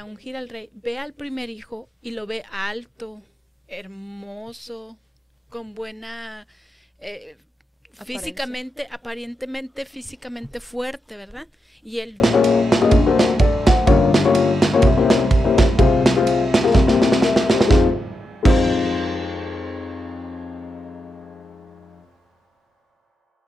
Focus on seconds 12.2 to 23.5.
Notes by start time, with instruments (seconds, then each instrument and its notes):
Already playing: upright piano A#1 A#2
12.23 snare, ride
12.33 upright piano A#3 C#4 F4 G#4 C#5
12.44 ride
12.72 snare, ride
12.81 upright piano A#3 C#4 F4 G#4 D#5
12.91 upright piano D2 D3, kick, ride
13.06 upright piano A#3 D4 F#4 A4 C5
13.19 snare, ride
13.39 upright piano A4 D5, kick, ride
13.66 upright piano C5 F#5, kick, snare, ride
13.87 upright piano G1 G2 A#3 C#4 F4 G4 C#5, kick, ride
14.14 snare, ride
14.25 upright piano A#3 C#4 F4 G4 C#5
14.35 ride
14.62 snare, ride
14.73 upright piano A#3 C#4 F4 G4 C#5
14.82 upright piano C2 C3, kick, ride
14.97 upright piano A#3 C#4 E4 G4 C5
15.10 snare, ride
15.31 kick, ride
15.44 upright piano A#3 C#4 E4 G4 C5
15.58 kick, snare, ride
15.78 upright piano C2 C3 F4 G#4 C5, kick, ride
16.06 snare, ride
16.16 upright piano F4 G#4 C5
16.27 ride
16.54 snare, ride
16.64 upright piano F4 G#4 A#4
16.74 upright piano C2 C3, kick, snare
16.87 upright piano A#3 C4 E4 G4 C5, snare
17.02 snare
17.12 snare
17.21 upright piano A#4 E5, snare
17.36 snare
17.50 upright piano G4 C5, snare
17.61 snare
17.68 upright piano F2 G#3 D#4 F4, kick, snare
17.72 upright piano C5
18.43 upright piano F2 G#3 D#4 F4, kick, crash
18.47 upright piano C5